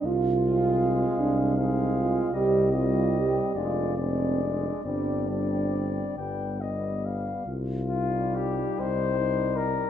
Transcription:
<<
  \new Staff \with { instrumentName = "Flugelhorn" } { \time 6/8 \key c \minor \tempo 4. = 48 r8 f''4. f''4 | ees''8 ees''4 d''8 d''4 | d''8 d''4 g''8 ees''8 f''8 | r8 f'8 g'8 c''4 bes'8 | }
  \new Staff \with { instrumentName = "French horn section" } { \time 6/8 \key c \minor f'4. d'8 ees'8 f'8 | g'8 f'8 g'8 f'8 c'8 d'8 | d'4. r4. | r8 ees'4. ees'4 | }
  \new Staff \with { instrumentName = "Euphonium" } { \time 6/8 \key c \minor r8 c'4. c'4 | c'8 c'4 d'8 d'4 | c'8 c'4 b8 b4 | f'4. ees'4. | }
  \new Staff \with { instrumentName = "Trombone" } { \clef bass \time 6/8 \key c \minor r8 aes4. aes4 | g8 g4 aes8 aes4 | g8 g4 g8 g4 | r8 g4. g4 | }
  \new Staff \with { instrumentName = "Tuba" } { \clef bass \time 6/8 \key c \minor c,4. c,4. | c,4. f,,4. | g,,4. g,,4. | c,4. c,4. | }
>>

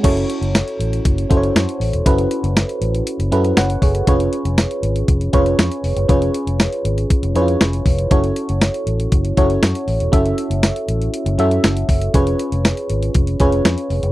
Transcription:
<<
  \new Staff \with { instrumentName = "FM electric piano" } { \time 4/4 \key fis \minor \tempo 4 = 119 << { r1 | r2. <cis'' fis''>8 <gis' cis''>8~ | <gis' cis''>8 r2. r8 | r1 |
r1 | r1 | r1 | } \\ { <cis' e' fis' a' cis''>2 r8 <cis' e' fis' a' bis' cis''>4. | <cis' e' fis' a' b'>2 r8 <cis' e' fis' a' b'>4. | <cis' eis' gis' b' cis''>2 r8 <cis' eis' gis' b' cis''>4. | <cis' eis' gis' b' cis''>2 r8 <cis' e' eis' gis' b' cis''>4. |
<cis' e' fis' a' cis''>2 r8 <cis' e' fis' a' cis''>4. | <cis' e' fis' a' e''>2 r8 <cis' e' fis' a' e''>4. | <cis' eis' gis' b' cis''>2 r8 <cis' eis' gis' b' cis''>4. | } >> }
  \new Staff \with { instrumentName = "Fingered electric bass" } { \clef bass \time 4/4 \key fis \minor fis,,8 r16 fis,,8 r16 a,,8 fis,,8 fis,,8 fis,16 r16 a,,16 e,,16 | fis,,8 r16 fis,,8 r16 a,,8 r16 fis,,16 fis,8 fis,,8 fis,,8 | eis,,8 r16 eis,,8 r16 gis,,8 eis,,8 eis,,8 eis,16 r16 eis,,16 fis,,16 | eis,,8 r16 eis,,8 r16 gis,,8 r16 eis,,16 eis,8 eis,,8 eis,,8 |
fis,,8 r16 fis,,8 r16 a,,8 fis,,8 fis,,8 fis,16 r16 a,,16 e,,16 | fis,,8 r16 fis,,8 r16 a,,8 r16 fis,,16 fis,8 fis,,8 fis,,8 | eis,,8 r16 eis,,8 r16 gis,,8 eis,,8 eis,,8 eis,16 r16 eis,,16 eis,,16 | }
  \new DrumStaff \with { instrumentName = "Drums" } \drummode { \time 4/4 <cymc hh bd>16 hh16 hh16 hh16 <hh sn tamb>16 hh16 hh16 hh16 <hh bd>16 hh16 <hh bd>16 hh16 <hh sn tamb>16 hh16 hho16 hh16 | <hh bd>16 hh16 hh16 hh16 <hh sn tamb>16 hh16 hh16 hh16 hh16 hh16 hh16 hh16 <hh sn tamb>16 hh16 <hho bd>16 hh16 | <hh bd>16 hh16 hh16 hh16 <hh sn tamb>16 hh16 hh16 hh16 <hh bd>16 hh16 <hh bd>16 hh16 <hh sn tamb>16 hh16 hho16 hh16 | <hh bd>16 hh16 hh16 hh16 <hh sn tamb>16 hh16 hh16 hh16 <hh bd>16 hh16 hh16 hh16 <hh sn tamb>16 hh16 <hho bd>16 hh16 |
<hh bd>16 hh16 hh16 hh16 <hh sn tamb>16 hh16 hh16 hh16 <hh bd>16 hh16 <hh bd>16 hh16 <hh sn tamb>16 hh16 hho16 hh16 | <hh bd>16 hh16 hh16 hh16 <hh sn tamb>16 hh16 hh16 hh16 hh16 hh16 hh16 hh16 <hh sn tamb>16 hh16 <hho bd>16 hh16 | <hh bd>16 hh16 hh16 hh16 <hh sn tamb>16 hh16 hh16 hh16 <hh bd>16 hh16 <hh bd>16 hh16 <hh sn tamb>16 hh16 hho16 hh16 | }
>>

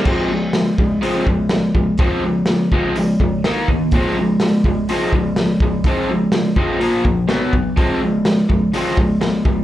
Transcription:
<<
  \new Staff \with { instrumentName = "Overdriven electric guitar" } { \clef bass \time 4/4 \key f \minor \tempo 4 = 124 <f aes c'>8 <f aes>8 <f aes>8 <f aes>8 <f aes c'>8 <f aes>8 <f aes>8 <f aes>8 | <f aes c'>8 <f aes>8 <f aes>8 <f aes c'>8 <f aes>8 <f aes>8 <ees bes ees'>8 <ees bes>8 | <f aes c'>8 <f aes>8 <f aes>8 <f aes>8 <f aes c'>8 <f aes>8 <f aes>8 <f aes>8 | <f aes c'>8 <f aes>8 <f aes>8 <f aes c'>8 <bes, f bes>8 <bes, f>8 <b, fis b>8 <b, fis>8 |
<f aes c'>8 <f aes>8 <f aes>8 <f aes>8 <f aes c'>8 <f aes>8 <f aes>8 <f aes>8 | }
  \new DrumStaff \with { instrumentName = "Drums" } \drummode { \time 4/4 <cymc bd>4 <hho sn>8 bd8 hho8 bd8 <hho sn>8 bd8 | <hho bd>4 <hho sn>8 bd8 hho8 bd8 <hho sn>8 bd8 | <hho bd>4 <hho sn>8 bd8 hho8 bd8 <hho sn>8 bd8 | <hho bd>4 <hho sn>8 bd8 hho8 bd8 <hho sn>8 bd8 |
<hho bd>4 <hho sn>8 bd8 hho8 bd8 <hho sn>8 bd8 | }
>>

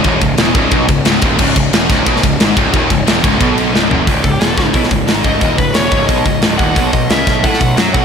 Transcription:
<<
  \new Staff \with { instrumentName = "Lead electric guitar" } { \time 4/4 \key cis \minor \tempo 4 = 178 r1 | r1 | r1 | r8 a'16 g'16 gis'16 a'16 fis'16 dis'16 e'8 r4 dis''8~ |
dis''8 b'8 cis''4 dis''4 r8 fis''8~ | fis''8 dis''8 e''4 fis''4 r8 fis''8 | }
  \new Staff \with { instrumentName = "Distorted electric guitar" } { \clef bass \time 4/4 \key cis \minor dis,8 cis,8 e,8 cis,8 b,8 cis,8 cis,8 dis,8 | cis,8 cis,8 e,8 cis,8 b,8 cis,8 gis,8 cis,8 | dis,8 cis,8 e,8 cis,8 b,4 cis,8 fis,8 | cis,8 cis,8 e,8 cis,8 b,8 cis,8 gis,8 cis,8 |
dis,8 cis,8 e,8 cis,8 b,8 cis,8 cis,8 dis,8 | b,8 b,8 cis8 b,8 a8 b,8 fis8 b,8 | }
  \new Staff \with { instrumentName = "Distorted electric guitar" } { \clef bass \time 4/4 \key cis \minor dis,8 cis,8 e,8 cis,8 b,8 cis,8 cis,8 dis,8 | cis,8 cis,8 e,8 cis,8 b,8 cis,8 gis,8 cis,8 | dis,8 cis,8 e,8 cis,8 b,4 cis,8 fis,8 | cis,8 cis,8 e,8 cis,8 b,8 cis,8 gis,8 cis,8 |
dis,8 cis,8 e,8 cis,8 b,8 cis,8 cis,8 dis,8 | b,8 b,8 cis8 b,8 a8 b,8 fis8 b,8 | }
  \new Staff \with { instrumentName = "Distorted electric guitar" } { \clef bass \time 4/4 \key cis \minor dis,8 cis,8 e,8 cis,8 b,8 cis,8 cis,8 dis,8 | cis,8 cis,8 e,8 cis,8 b,8 cis,8 gis,8 cis,8 | dis,8 cis,8 e,8 cis,8 b,4 cis,8 fis,8 | r1 |
r1 | r1 | }
  \new Staff \with { instrumentName = "Picked electric bass" } { \clef bass \time 4/4 \key cis \minor dis,,8 cis,,8 e,,8 cis,,8 b,,8 cis,,8 cis,,8 dis,,8 | cis,,8 cis,,8 e,,8 cis,,8 b,,8 cis,,8 gis,,8 cis,,8 | dis,,8 cis,,8 e,,8 cis,,8 b,,4 cis,,8 fis,,8 | cis,,8 cis,,8 e,,8 cis,,8 b,,8 cis,,8 gis,,8 cis,,8 |
dis,,8 cis,,8 e,,8 cis,,8 b,,8 cis,,8 cis,,8 dis,,8 | b,,8 b,,8 cis,8 b,,8 a,8 b,,8 fis,8 b,,8 | }
  \new DrumStaff \with { instrumentName = "Drums" } \drummode { \time 4/4 <bd cymr>8 <bd cymr>8 <cymr sn>8 <bd cymr>8 <bd cymr>8 <bd cymr>8 <cymr sn>8 <bd cymr>8 | <cymc bd>8 <bd cymr>8 <cymr sn>8 <bd cymr sn>8 <bd cymr>16 sn16 <bd cymr>8 <cymr sn>8 <bd cymr>8 | <bd cymr>8 <bd cymr>8 <cymr sn>8 <bd cymr>8 <bd cymr>8 cymr8 sn8 tomfh8 | <hho bd>8 <hho bd>8 <hho sn>8 <hho bd sn>8 <hho bd>16 sn16 <hho bd>8 <hho sn>8 <hho bd>8 |
<hho bd>8 <hho bd>8 <hho sn>8 <hho bd>8 <hho bd>8 <hho bd>8 <hho sn>8 <hho bd>8 | <hho bd>8 <hho bd>8 <hho sn>8 <hho bd sn>8 <hho bd>16 sn16 <hho bd>8 <hho sn>8 <hho bd>8 | }
>>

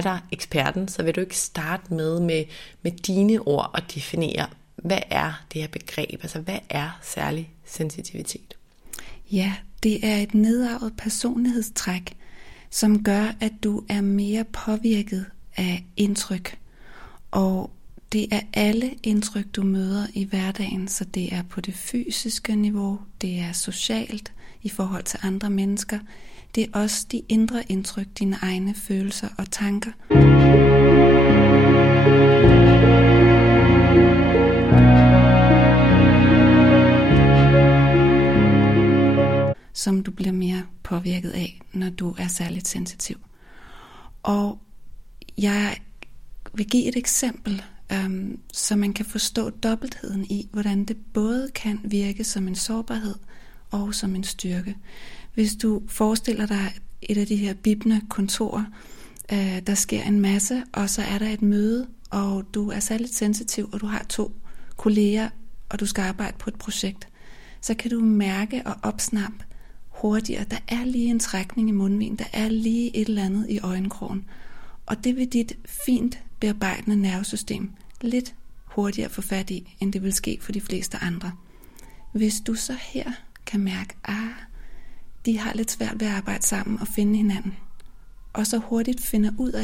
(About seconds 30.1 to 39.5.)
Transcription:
<<
  \new Staff \with { instrumentName = "Grand piano" } { \time 6/8 \key des \mixolydian \tempo 4. = 51 des,8 aes'8 f'8 aes,8 f'8 aes'8 | bes,,8 bes'8 f'8 f,8 f'8 bes'8 | b,,8 cis''8 dis'8 fis,8 dis'8 cis''8 | des,8 des''8 f'8 aes,8 f'8 des''8 | }
  \new Staff \with { instrumentName = "Viola section" } { \time 6/8 \key des \mixolydian << { f'2.~ | f'2. | dis'2. | f'2~ f'8. r16 | } \\ { des'2.~ | des'2. | cis'2.~ | cis'2~ cis'8. r16 | } >> }
  \new Staff \with { instrumentName = "Harp" } { \time 6/8 \key des \mixolydian <des aes'>8 aes8 f'8 aes'8 f'8 des'8 | bes,8 f8 f'8 bes'8 f'8 des'8 | b,8 fis8 dis'8 cis''8 dis'8 cis'8 | des8 aes8 aes'8 des''4 des'8 | }
  \new Staff \with { instrumentName = "Cello section" } { \clef bass \time 6/8 \key des \mixolydian des2. | bes,2. | b,2. | des2~ des8. r16 | }
>>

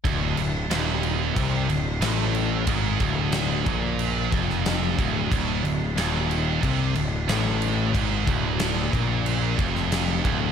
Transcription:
<<
  \new Staff \with { instrumentName = "Distorted electric guitar" } { \clef bass \time 4/4 \key d \minor \tempo 4 = 91 d,8 d,8 ees,4 c8 d,8 a,4 | gis,8 d,4 bes,4 f,4 d,8 | d,8 d,8 ees,4 c8 d,8 a,4 | gis,8 d,4 bes,4 f,4 d,8 | }
  \new Staff \with { instrumentName = "Distorted electric guitar" } { \clef bass \time 4/4 \key d \minor d,8 d,8 ees,4 c8 d,8 a,4 | gis,8 d,4 bes,4 f,4 d,8 | d,8 d,8 ees,4 c8 d,8 a,4 | gis,8 d,4 bes,4 f,4 d,8 | }
  \new Staff \with { instrumentName = "Picked electric bass" } { \clef bass \time 4/4 \key d \minor d,,8 d,,8 ees,,4 c,8 d,,8 a,,4 | gis,,8 d,,4 bes,,4 f,,4 d,,8 | d,,8 d,,8 ees,,4 c,8 d,,8 a,,4 | gis,,8 d,,4 bes,,4 f,,4 d,,8 | }
  \new DrumStaff \with { instrumentName = "Drums" } \drummode { \time 4/4 <cymc bd>8 cymc8 <cymc sn>8 cymc8 <cymc bd>8 cymc8 <cymc sn>8 cymc8 | <cymc bd>8 <cymc bd>8 <cymc sn>8 <cymc bd>8 cymc8 <cymc bd>16 sn16 <cymc sn>8 <cymc bd>8 | <cymc bd>8 cymc8 <cymc sn>8 cymc8 <cymc bd>8 cymc8 <cymc sn>8 cymc8 | <cymc bd>8 <cymc bd>8 <cymc sn>8 <cymc bd>8 cymc8 <cymc bd>16 sn16 <cymc sn>8 <cymc bd>8 | }
>>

